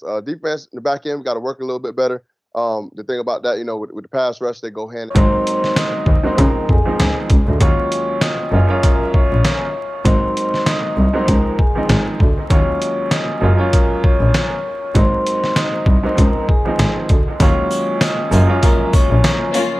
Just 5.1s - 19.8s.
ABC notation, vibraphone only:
X:1
M:4/4
L:1/16
Q:"Swing 16ths" 1/4=98
K:Gblyd
V:1 name="Vibraphone"
[cc']4 [ee']3 [cc'] [Bb]2 [Aa]3 z3 | [dd']4 [ee']3 [dd'] [Bb]2 [dd']6 | [cc']4 [ee']3 [cc'] [Bb]2 [Aa]3 z3 | [dd']4 [ee']3 [dd'] [Bb]2 [dd']6 |
[cc']4 [ee']3 [cc'] [Bb]2 [Aa]3 z3 | [dd']4 [ee']3 [dd'] [Bb]2 [dd']6 |]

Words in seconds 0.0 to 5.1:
Uh, defense in the back end, we got to work a little bit better. Um, the thing about that, you know, with, with, the pass rush, they go hand